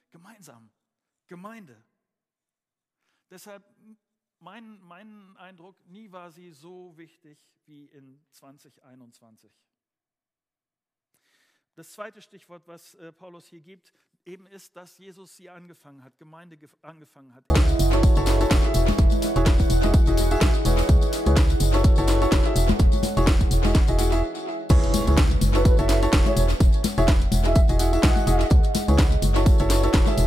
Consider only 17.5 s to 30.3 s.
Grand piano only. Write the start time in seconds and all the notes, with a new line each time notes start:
17.93 E4 F#4 A4 C#5
18.17 E4 F#4 A4 C#5
18.41 E4 F#4 A4 C#5
18.65 E4 F#4 G#4 E5
19.36 E4 F#4 G#4 C#5
19.84 E4 F#4 G#4 D#5
20.07 E4 F#4 G#4 D#5
20.31 E4 F#4 G#4 E5
20.65 E4 G#4 B4 C#5
21.27 E4 G#4 B4 C#5
21.74 E4 F#4 A4 C#5
21.98 E4 F#4 A4 C#5
22.22 E4 F#4 A4 C#5
22.45 E4 F#4 G#4 E5
23.17 E4 F#4 G#4 C#5
23.65 E4 F#4 G#4 D#5
23.88 E4 F#4 G#4 D#5
23.99 E4 F#4 G#4 F#5
24.12 E4 F#4 G#4 E5
24.70 E4 G#4 B4 C#5
25.07 E4 G#4 B4 C#5
25.55 E4 F#4 A4 C#5
25.79 E4 F#4 A4 C#5
26.03 E4 F#4 A4 C#5
26.26 E4 F#4 G#4 E5
26.98 E4 F#4 G#4 C#5
27.45 E4 F#4 G#4 D#5
27.69 E4 F#4 G#4 D#5
27.79 E4 F#4 G#4 F#5
27.93 E4 F#4 G#4 E5
28.03 E4 F#4 G#4 D#5
28.27 E4 F#4 G#4 D#5
28.88 E4 G#4 B4 C#5
29.36 E4 F#4 A4 C#5
29.60 E4 F#4 A4 C#5
29.84 E4 F#4 A4 C#5
30.07 E4 F#4 G#4 E5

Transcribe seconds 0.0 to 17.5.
Gemeinsam. Gemeinde. Deshalb mein, mein Eindruck, nie war sie so wichtig wie in 2021. Das zweite Stichwort, was äh, Paulus hier gibt, eben ist, dass Jesus sie angefangen hat, Gemeinde angefangen hat.